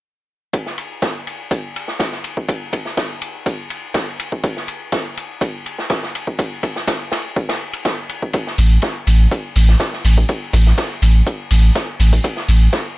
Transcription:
0.53 kick, ride
0.66 snare
0.78 ride
1.02 kick, snare, ride
1.27 ride
1.51 kick, ride
1.76 ride
1.88 snare
2.00 kick, snare, ride
2.12 snare
2.24 ride
2.37 kick
2.49 kick, ride
2.73 kick, ride
2.85 snare
2.97 kick, snare, ride
3.21 ride
3.46 kick, ride
3.70 ride
3.94 kick, snare, ride
4.19 ride
4.32 kick
4.43 kick, ride
4.57 snare
4.68 ride
4.92 kick, snare, ride
5.17 ride
5.41 kick, ride
5.66 ride
5.78 snare
5.90 kick, snare, ride
6.03 snare
6.15 ride
6.27 kick
6.39 kick, ride
6.63 kick, ride
6.76 snare
6.88 kick, snare, ride
7.12 snare, ride
7.36 kick, ride
7.49 snare, ride
7.73 ride
7.85 kick, snare, ride
8.09 ride
8.22 kick
8.33 kick, ride
8.47 snare
8.58 A1, open hi-hat, ride
8.82 kick, snare, ride
9.07 A1, open hi-hat, ride
9.31 kick, ride
9.56 A1, open hi-hat, ride
9.68 snare
9.80 kick, snare, ride
9.93 snare
10.05 A1, open hi-hat, ride
10.18 kick
10.29 kick, ride
10.53 A1, kick, open hi-hat, ride
10.67 snare
10.78 kick, snare, ride
11.02 A1, open hi-hat, ride
11.27 kick, ride
11.50 A1, open hi-hat, ride
11.75 kick, snare, ride
12.00 A1, open hi-hat, ride
12.13 kick, open hi-hat
12.24 kick, ride
12.37 snare
12.49 A1, open hi-hat, ride
12.73 kick, snare, ride

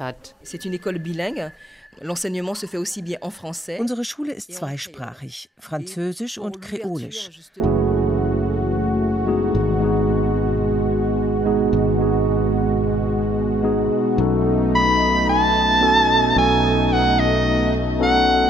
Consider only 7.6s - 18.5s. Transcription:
Already playing: E3 A3 C#4 E4 F#4 G#4
7.62 F#1 A3 C#4 E4 F#4 G#4
9.26 G#3 B3 D#4 F#4 G#4
9.55 G#1 B2 G#3
9.80 G#3 B3 D#4 F#4 G#4
11.45 G#3 B3 D#4 F#4 G#4
11.73 G#1
11.98 G#3 B3 D#4 F#4 G#4
13.63 G#3 B3 D#4 F#4 G#4
14.17 B1 A3 B3 C#4 D#4 F#4
14.21 A4
14.75 B5
15.29 A5
15.81 B3 C#4 D#4 F#4 A4
16.34 B1 B3 C#4 D#4 F#4 A4 G#5
16.86 G#5
16.93 F#5
17.19 D#5
17.99 B3 C#4 D#4 F#4 A4 F#5

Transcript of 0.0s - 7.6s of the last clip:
hat. C'est une école bilingue. Unsere Schule ist zweisprachig, französisch und kreolisch.